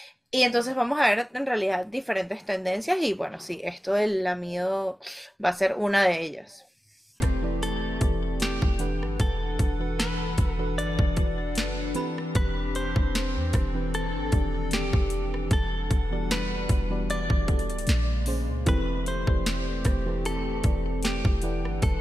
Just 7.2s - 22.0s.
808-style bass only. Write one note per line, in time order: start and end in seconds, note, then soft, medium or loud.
7.22 7.98 E1 loud
8.01 8.60 E1 loud
8.62 9.03 E1 loud
9.01 9.19 G1 loud
9.20 9.57 E1 loud
9.59 10.35 E1 loud
10.38 10.79 E1 loud
10.77 10.98 G1 medium
10.99 11.58 E1 loud
11.56 11.94 F#1 loud
12.35 12.94 E1 loud
12.96 13.37 E1 loud
13.36 13.53 E2 loud
13.54 14.16 E1 loud
14.15 14.32 G1 medium
14.32 14.91 E1 loud
14.93 15.49 E1 loud
15.51 15.89 E1 loud
15.91 16.66 E1 loud
16.69 17.28 E1 loud
17.30 17.71 E1 loud
17.69 17.87 D1 loud
17.88 18.50 A#1 loud
18.48 18.66 C#2 loud
18.67 19.25 E1 loud
19.27 19.83 E1 loud
19.85 20.61 E1 loud
20.64 21.22 E1 loud
21.25 21.66 E1 loud
21.64 21.82 G1 loud
21.83 22.00 E1 loud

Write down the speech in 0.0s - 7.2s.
Y entonces vamos a ver en realidad diferentes tendencias y bueno, sí, esto del lamido va a ser una de ellas.